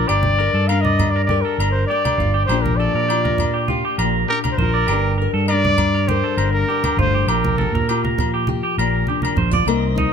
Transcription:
Already playing: nylon-string guitar D4 G4
0.08 fingered electric bass G1, nylon-string guitar G2, clean electric guitar G4, trumpet D5, low agogo
0.23 high conga
0.38 clean electric guitar A#4, nylon-string guitar A#4
0.54 fingered electric bass G2, clean electric guitar A4
0.68 nylon-string guitar D4, clean electric guitar A#4, trumpet F5, low agogo
0.81 trumpet D#5, high conga
0.85 clean electric guitar D5
0.99 nylon-string guitar G3, low conga, low agogo
1.11 trumpet D5
1.16 clean electric guitar A#4
1.25 trumpet D5
1.29 clean electric guitar G4, nylon-string guitar A#4, high conga
1.42 clean electric guitar A4, trumpet A#4
1.58 fingered electric bass G1, clean electric guitar A#4, muted nylon-string guitar stroke, low agogo
1.71 trumpet C5
1.87 clean electric guitar G4, trumpet D5
1.91 muted nylon-string guitar stroke
2.05 clean electric guitar G4, high conga, low agogo
2.18 fingered electric bass G1, clean electric guitar F4, muted nylon-string guitar stroke, low conga
2.34 clean electric guitar G4
2.46 fingered electric bass A#1, clean electric guitar G4, trumpet C5, low agogo
2.50 nylon-string guitar A#2 F3 D4 F4 G4
2.62 trumpet A#4, high conga
2.77 nylon-string guitar G4, clean electric guitar A4, trumpet D5
2.94 fingered electric bass A#2, clean electric guitar A#4
3.08 nylon-string guitar F4, clean electric guitar G4, low agogo
3.25 clean electric guitar A#4, high conga
3.38 low conga, low agogo
3.54 clean electric guitar G4
3.68 clean electric guitar F4, nylon-string guitar G4, high conga
3.85 clean electric guitar G4
3.98 fingered electric bass A#1, nylon-string guitar A#2, clean electric guitar A#4, low agogo
4.29 nylon-string guitar D4, clean electric guitar G4, trumpet A#4
4.44 clean electric guitar A#4, high conga, low agogo
4.52 trumpet C5
4.58 fingered electric bass A#1, trumpet A#4, clean electric guitar C5, low conga
4.62 nylon-string guitar F4
4.74 clean electric guitar D5
4.87 fingered electric bass G1, nylon-string guitar G2 G3, clean electric guitar G4, low agogo
4.92 nylon-string guitar D4, muted nylon-string guitar stroke
5.18 clean electric guitar A#4, nylon-string guitar A#4
5.33 fingered electric bass G2, clean electric guitar A4
5.48 clean electric guitar A#4, trumpet D5, low agogo
5.52 nylon-string guitar D4
5.65 clean electric guitar D5, high conga
5.78 nylon-string guitar G3, low conga, low agogo
5.94 clean electric guitar A#4
6.08 clean electric guitar G4, nylon-string guitar A#4, trumpet C5, high conga
6.24 clean electric guitar A4
6.37 fingered electric bass G1, nylon-string guitar D3, clean electric guitar A#4, low agogo
6.53 trumpet A#4
6.68 nylon-string guitar G2, clean electric guitar G4
6.84 clean electric guitar G4, high conga, low agogo
6.97 fingered electric bass G1, nylon-string guitar A2, clean electric guitar F4, trumpet C5, low conga
7.14 clean electric guitar G4
7.27 fingered electric bass A#1, nylon-string guitar A#2, clean electric guitar G4, trumpet A#4, low agogo
7.45 high conga
7.58 nylon-string guitar G4, clean electric guitar A4, high conga
7.72 fingered electric bass A#2, clean electric guitar A#4, low conga
7.89 nylon-string guitar F4, clean electric guitar G4, low agogo
8.05 clean electric guitar A#4, high conga
8.18 nylon-string guitar F3, low conga, low agogo
8.34 clean electric guitar G4
8.47 nylon-string guitar G4, muted clean electric guitar stroke, high conga
8.63 clean electric guitar G4
8.78 fingered electric bass A#1, nylon-string guitar A#2, clean electric guitar A#4, low agogo
9.07 nylon-string guitar D4, clean electric guitar G4, high conga
9.22 clean electric guitar A#4, high conga, low agogo
9.36 fingered electric bass A#1, nylon-string guitar D4, clean electric guitar C5, low conga
9.51 nylon-string guitar F4, clean electric guitar D5, low conga
9.66 fingered electric bass C2, nylon-string guitar C3 G3 A#3 D#4 A#4, tonewheel organ C5 D#5 A#5, low agogo
9.96 nylon-string guitar D#4, clean electric guitar D#4, high conga

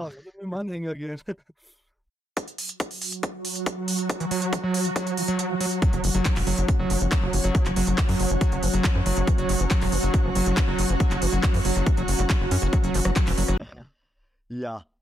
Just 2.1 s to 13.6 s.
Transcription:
2.37 synth drone F#3 F#4, kick, closed hi-hat
2.48 closed hi-hat
2.58 open hi-hat
2.69 closed hi-hat
2.80 kick, closed hi-hat
2.91 open hi-hat
3.02 open hi-hat
3.12 closed hi-hat
3.23 kick, closed hi-hat
3.45 open hi-hat
3.56 closed hi-hat
3.66 kick, closed hi-hat
3.88 open hi-hat
3.99 closed hi-hat
4.09 kick, closed hi-hat
4.20 acid bass E3, closed hi-hat
4.31 acid bass F#3, open hi-hat
4.42 closed hi-hat
4.53 acid bass E3, kick, closed hi-hat
4.63 acid bass F#3
4.74 open hi-hat
4.85 acid bass E3, closed hi-hat
4.96 acid bass F#3, kick, closed hi-hat
5.07 closed hi-hat
5.17 acid bass E3, open hi-hat
5.28 acid bass F#3, closed hi-hat
5.39 closed hi-hat
5.50 acid bass E3
5.61 acid bass F#3, open hi-hat
5.71 closed hi-hat
5.82 acid bass F#3, synth drone F#3 F#4, analog synth pad C#4, kick, closed hi-hat
5.93 analog synth bass F#1, analog synth pad F#4, closed hi-hat
6.04 analog synth bass F#1, acid bass E3, open hi-hat
6.09 analog synth pad F#5
6.14 analog synth bass F#1, acid bass F#3, closed hi-hat
6.19 analog synth pad C#5
6.25 kick, clap, closed hi-hat
6.36 analog synth bass E1, acid bass E3, clap, open hi-hat
6.47 analog synth bass F#1, acid bass F#3, open hi-hat
6.58 analog synth bass F#1, closed hi-hat
6.68 acid bass E3, kick, closed hi-hat
6.79 analog synth bass F#1, acid bass F#3
6.90 analog synth bass F#1, open hi-hat
7.01 analog synth bass F#1, acid bass E3, closed hi-hat
7.12 acid bass F#3, kick, clap, closed hi-hat
7.22 analog synth bass F#1
7.33 analog synth bass F#1, acid bass E3, open hi-hat
7.44 analog synth bass F#1, acid bass F#3, closed hi-hat
7.55 kick, closed hi-hat
7.66 analog synth bass F#1, acid bass E3, clap, closed hi-hat
7.76 analog synth bass F#1, acid bass F#3, open hi-hat
7.87 analog synth bass F#1, closed hi-hat
7.98 acid bass E3, kick, clap, closed hi-hat
8.09 analog synth bass F#2, acid bass F#3, open hi-hat
8.20 analog synth bass F#1, open hi-hat
8.30 analog synth bass F#1, acid bass E3, closed hi-hat
8.41 acid bass F#3, kick, closed hi-hat
8.52 analog synth bass F#1, closed hi-hat
8.63 analog synth bass F#1, acid bass E3, open hi-hat
8.73 analog synth bass F#1, acid bass F#3, closed hi-hat
8.84 kick, clap, closed hi-hat
8.95 analog synth bass F#2, acid bass E3
9.06 analog synth bass F#1, acid bass F#3, open hi-hat
9.17 analog synth bass F#1, closed hi-hat
9.27 acid bass E3, kick, closed hi-hat
9.38 analog synth bass F#1, acid bass F#3, closed hi-hat
9.49 analog synth bass F#1, open hi-hat
9.60 analog synth bass F#1, acid bass E3, closed hi-hat
9.71 acid bass F#3, kick, clap, closed hi-hat
9.81 analog synth bass E1, clap, open hi-hat
9.92 analog synth bass F#1, acid bass E3, open hi-hat
10.03 analog synth bass F#1, acid bass F#3, closed hi-hat
10.14 kick, closed hi-hat
10.25 analog synth bass F#1, acid bass E3
10.35 analog synth bass F#1, acid bass F#3, open hi-hat
10.46 analog synth bass F#1, closed hi-hat
10.57 acid bass E3, kick, clap, closed hi-hat
10.68 analog synth bass F#1, acid bass F#3
10.79 analog synth bass F#1, open hi-hat
10.89 analog synth bass F#1, acid bass E3, closed hi-hat
11.00 acid bass F#3, kick, closed hi-hat
11.11 analog synth bass F#1, clap, closed hi-hat
11.22 analog synth bass F#1, acid bass E3, open hi-hat
11.33 analog synth bass F#1, acid bass F#3, closed hi-hat
11.43 kick, clap, closed hi-hat
11.54 analog synth bass F#2, acid bass E3, open hi-hat
11.65 analog synth bass F#1, acid bass F#3, open hi-hat
11.76 analog synth bass F#1, closed hi-hat
11.86 acid bass E3, kick, closed hi-hat
11.97 analog synth bass F#1, acid bass F#3, closed hi-hat
12.08 analog synth bass F#1, open hi-hat
12.19 analog synth bass F#1, acid bass G3, closed hi-hat
12.30 acid bass F#3, kick, clap, closed hi-hat
12.40 analog synth bass F#1
12.51 analog synth bass F#2, acid bass C#4, open hi-hat
12.62 analog synth bass F#1, acid bass F#4, closed hi-hat
12.73 acid bass F#3, synth drone B4, kick, cross-stick, closed hi-hat
12.82 analog synth bass F#1, acid bass F#3, analog synth pad B4, closed hi-hat
12.94 analog synth bass F#1, acid bass E3, open hi-hat
13.05 analog synth bass F#1, acid bass F#3, cross-stick, closed hi-hat
13.16 acid bass F#3, kick, clap, closed hi-hat
13.27 analog synth bass E1, acid bass E3, clap, open hi-hat
13.38 analog synth bass F#1, acid bass F#3, open hi-hat
13.48 analog synth bass F#1, acid bass F#3, cross-stick, closed hi-hat

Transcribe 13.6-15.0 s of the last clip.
ja,